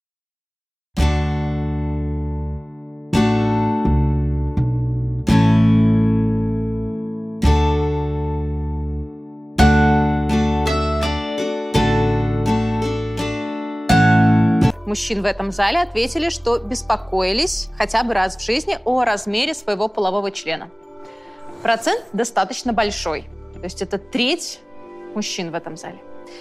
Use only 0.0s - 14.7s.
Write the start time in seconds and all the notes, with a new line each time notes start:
0.97 D2 D3 A3 D4
1.01 F#4 A4
3.13 A1 A3 D4 F#4
3.17 A4
3.85 C#2
4.57 B1
5.27 A1 A2 E3 A3 C#4
5.31 E4 A4
7.42 D2 D3 A3 D4
7.46 F#4 A4
9.58 D2 D3 A3 D4 F#4 A4 F#5
10.29 A3 D4 F#4 A4
10.66 D4 F#4 A4 E5
11.01 A3 D4 F#4 A4 D5
11.38 D4 F#4 A4
11.74 A1 D3 A3 D4 F#4 A4
12.46 A3 D4 F#4 A4
12.82 D4 F#4 A4
13.17 A3 D4 F#4 A4
13.89 A1 A2 E3 A3 C#4 E4 A4 F#5
14.61 B1 A3 C#4 E4 A4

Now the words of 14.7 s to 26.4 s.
мужчин в этом зале ответили, что беспокоились хотя бы раз в жизни о размере своего полового члена. Процент достаточно большой. То есть это треть мужчин в этом зале.